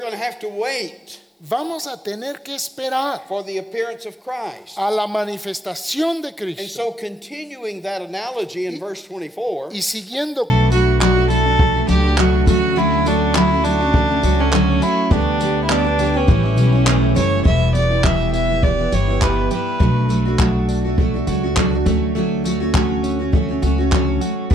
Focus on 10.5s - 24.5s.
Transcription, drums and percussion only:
10.72 tambourine medium
11.01 clap loud
11.30 tambourine medium
11.59 kick loud
11.89 tambourine medium
12.18 clap loud
12.47 kick loud
12.47 tambourine medium
13.06 tambourine medium
13.35 clap loud
13.65 tambourine medium
13.94 kick loud
14.23 tambourine medium
14.53 clap loud
14.82 tambourine medium
15.11 kick loud
15.41 tambourine medium
15.70 clap loud
15.99 tambourine medium
16.28 kick loud
16.58 tambourine medium
16.87 clap loud
17.16 tambourine medium
17.45 kick loud
17.75 tambourine medium
18.04 kick loud
18.04 clap loud
18.34 tambourine medium
18.63 kick loud
18.92 tambourine medium
19.22 kick loud
19.22 clap loud
19.51 tambourine medium
19.80 kick loud
20.10 tambourine medium
20.39 kick loud
20.39 clap loud
20.69 tambourine medium
20.98 kick loud
21.27 tambourine medium
21.57 kick loud
21.57 clap loud
21.86 kick loud
21.86 tambourine medium
22.45 tambourine medium
22.74 kick loud
22.74 clap loud
23.04 tambourine medium
23.33 kick loud
23.63 tambourine medium
23.92 kick loud
23.92 clap loud
24.21 tambourine medium
24.51 kick loud

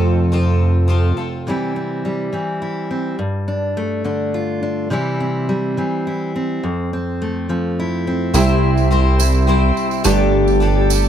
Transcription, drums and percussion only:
8.34 tambourine medium
8.77 tambourine soft
9.20 tambourine medium
9.34 tambourine soft
9.77 tambourine soft
9.91 tambourine soft
10.04 tambourine loud
10.48 tambourine soft
10.90 tambourine loud
11.04 tambourine soft

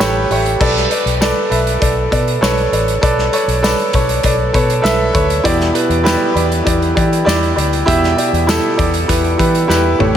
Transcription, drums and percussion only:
0.00 snare loud
0.00 tambourine medium
0.31 open hi-hat medium
0.46 closed hi-hat medium
0.61 kick loud
0.61 crash loud
0.77 snare soft
0.91 closed hi-hat medium
1.07 closed hi-hat soft
1.22 snare loud
1.22 tambourine medium
1.52 closed hi-hat medium
1.67 closed hi-hat soft
1.82 kick medium
1.82 closed hi-hat medium
2.12 kick medium
2.12 closed hi-hat medium
2.28 closed hi-hat soft
2.43 snare loud
2.43 tambourine loud
2.58 closed hi-hat soft
2.73 closed hi-hat medium
2.88 closed hi-hat soft
3.03 kick loud
3.03 closed hi-hat loud
3.19 snare soft
3.33 closed hi-hat medium
3.49 closed hi-hat medium
3.64 snare loud
3.64 tambourine medium
3.79 closed hi-hat soft
3.93 kick medium
3.93 closed hi-hat medium
4.09 closed hi-hat medium
4.23 kick medium
4.23 closed hi-hat medium
4.54 kick medium
4.54 closed hi-hat medium
4.70 closed hi-hat soft
4.85 snare loud
4.85 tambourine loud
5.15 kick loud
5.15 closed hi-hat medium
5.30 closed hi-hat medium
5.45 kick loud
5.45 closed hi-hat loud
5.61 snare soft
5.61 closed hi-hat soft
5.75 closed hi-hat medium
5.91 closed hi-hat soft
6.06 snare loud
6.06 tambourine medium
6.37 closed hi-hat medium
6.52 closed hi-hat soft
6.67 kick medium
6.67 closed hi-hat loud
6.82 closed hi-hat soft
6.97 kick medium
6.97 closed hi-hat medium
7.13 closed hi-hat soft
7.27 snare loud
7.27 tambourine medium
7.43 closed hi-hat soft
7.58 closed hi-hat medium
7.73 closed hi-hat soft
7.88 kick loud
7.88 closed hi-hat medium
8.04 snare soft
8.04 closed hi-hat soft
8.18 closed hi-hat medium
8.34 closed hi-hat soft
8.49 snare loud
8.49 tambourine medium
8.79 kick medium
8.79 closed hi-hat medium
8.94 closed hi-hat medium
9.09 kick medium
9.09 closed hi-hat medium
9.24 closed hi-hat soft
9.39 kick medium
9.39 closed hi-hat medium
9.55 closed hi-hat soft
9.70 snare medium
9.70 tambourine medium
10.00 mid tom medium

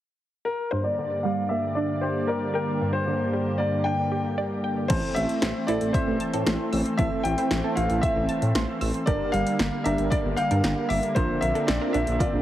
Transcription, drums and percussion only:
4.90 kick loud
4.90 closed hi-hat medium
4.90 crash medium
5.16 closed hi-hat medium
5.29 closed hi-hat medium
5.42 snare loud
5.42 closed hi-hat medium
5.68 closed hi-hat medium
5.81 closed hi-hat medium
5.94 kick medium
5.94 closed hi-hat medium
6.20 closed hi-hat medium
6.34 closed hi-hat medium
6.46 snare loud
6.46 closed hi-hat medium
6.73 open hi-hat medium
6.86 closed hi-hat medium
6.99 kick loud
6.99 closed hi-hat medium
7.25 closed hi-hat medium
7.38 closed hi-hat medium
7.51 snare loud
7.51 closed hi-hat medium
7.77 closed hi-hat medium
7.90 closed hi-hat medium
8.03 kick medium
8.03 closed hi-hat medium
8.29 closed hi-hat medium
8.42 closed hi-hat medium
8.55 snare loud
8.55 closed hi-hat medium
8.81 open hi-hat medium
8.94 closed hi-hat medium
9.07 kick loud
9.07 closed hi-hat medium
9.34 closed hi-hat medium
9.47 closed hi-hat medium
9.59 snare loud
9.59 closed hi-hat medium
9.86 closed hi-hat medium
9.98 closed hi-hat medium
10.12 kick medium
10.12 closed hi-hat medium
10.37 closed hi-hat medium
10.51 closed hi-hat medium
10.64 snare loud
10.64 closed hi-hat medium
10.90 open hi-hat medium
11.03 closed hi-hat medium
11.16 kick loud
11.16 closed hi-hat medium
11.42 closed hi-hat medium
11.55 closed hi-hat medium
11.68 snare loud
11.68 closed hi-hat medium
11.94 closed hi-hat medium
12.07 closed hi-hat medium
12.20 kick medium
12.20 closed hi-hat medium

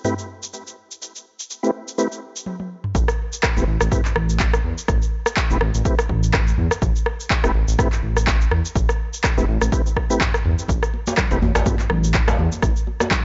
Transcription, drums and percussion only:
0.04 mid tom medium
0.04 cabasa medium
0.19 cabasa soft
0.43 cabasa medium
0.54 cabasa medium
0.67 cabasa soft
0.91 cabasa medium
1.02 cabasa medium
1.16 cabasa soft
1.40 cabasa medium
1.50 cabasa medium
1.64 cabasa soft
1.88 cabasa medium
1.99 cabasa medium
2.12 cabasa soft
2.36 cabasa medium
2.46 high tom medium
2.60 high tom medium
2.84 mid tom medium
2.95 kick loud
2.95 cabasa medium
3.08 cross-stick medium
3.08 cabasa soft
3.33 cabasa medium
3.43 kick loud
3.43 cross-stick medium
3.43 clap loud
3.43 cabasa medium
3.57 cabasa soft
3.81 cross-stick loud
3.81 cabasa medium
3.92 kick loud
3.92 mid tom loud
3.92 cabasa medium
4.05 clap soft
4.05 cabasa soft
4.16 cross-stick medium
4.30 cabasa medium
4.40 kick loud
4.40 clap loud
4.40 cabasa medium
4.54 cross-stick loud
4.54 cabasa soft
4.78 cabasa medium
4.88 kick loud
4.88 cross-stick medium
4.88 cabasa medium
5.02 cabasa soft
5.26 cross-stick loud
5.26 cabasa medium
5.37 kick loud
5.37 clap loud
5.37 cabasa medium
5.51 cabasa soft
5.61 cross-stick medium
5.75 cabasa medium
5.85 kick loud
5.85 cabasa medium
5.99 cross-stick loud
5.99 cabasa soft
6.09 kick medium
6.23 cabasa medium
6.34 kick loud
6.34 cross-stick medium
6.34 clap loud
6.34 mid tom medium
6.34 cabasa medium
6.47 cabasa soft
6.58 mid tom medium
6.71 cross-stick loud
6.71 cabasa medium
6.82 kick loud
6.82 cabasa medium
6.96 cabasa soft
7.06 cross-stick medium
7.20 cabasa medium
7.30 kick loud
7.30 clap loud
7.30 cabasa medium
7.44 cross-stick loud
7.44 cabasa soft
7.68 cabasa medium
7.79 kick loud
7.79 cross-stick medium
7.79 mid tom medium
7.79 cabasa medium
7.92 clap soft
7.92 cabasa soft
8.17 cross-stick medium
8.17 cabasa medium
8.27 kick loud
8.27 clap loud
8.27 cabasa medium
8.41 cabasa soft
8.51 cross-stick medium
8.65 cabasa medium
8.76 kick loud
8.76 cabasa medium
8.89 cross-stick medium
8.89 cabasa soft
9.14 cabasa medium
9.24 kick loud
9.24 cross-stick medium
9.24 clap loud
9.24 cabasa medium
9.38 cabasa soft
9.61 cross-stick medium
9.61 cabasa medium
9.72 kick loud
9.72 cabasa medium
9.86 cabasa soft
9.96 kick medium
9.96 cross-stick medium
10.11 cabasa medium
10.21 kick loud
10.21 clap loud
10.21 mid tom medium
10.21 cabasa medium
10.34 cross-stick medium
10.34 cabasa soft
10.45 mid tom medium
10.59 cabasa medium
10.68 kick loud
10.68 muted conga medium
10.68 cabasa medium
10.83 cross-stick medium
10.83 cabasa soft
10.94 muted conga soft
11.07 djembe slap medium
11.07 high conga medium
11.07 cabasa medium
11.17 kick loud
11.17 cross-stick medium
11.17 clap loud
11.17 muted conga medium
11.17 low conga medium
11.17 cabasa medium
11.31 djembe slap medium
11.31 djembe tone medium
11.31 cabasa soft
11.42 high conga loud
11.42 djembe bass medium
11.55 cross-stick medium
11.55 djembe slap loud
11.55 muted conga soft
11.55 cabasa medium
11.66 kick loud
11.66 mid tom loud
11.66 high conga loud
11.66 djembe tone medium
11.66 cabasa medium
11.79 clap soft
11.79 muted conga soft
11.79 cabasa soft
11.90 cross-stick medium
11.90 low conga medium
12.04 muted conga soft
12.04 cabasa medium
12.14 kick loud
12.14 clap loud
12.14 cabasa medium
12.28 cross-stick medium
12.28 djembe slap loud
12.28 low conga medium
12.28 cabasa soft
12.39 muted conga medium
12.39 high conga medium
12.52 djembe tone medium
12.52 cabasa medium
12.62 kick loud
12.62 cross-stick medium
12.62 muted conga soft
12.62 cabasa medium
12.76 cabasa soft
12.87 muted conga soft
13.00 cross-stick medium
13.00 djembe slap medium
13.00 high conga medium
13.00 cabasa medium
13.11 kick loud
13.11 clap loud
13.11 muted conga medium
13.11 low conga loud
13.11 cabasa medium

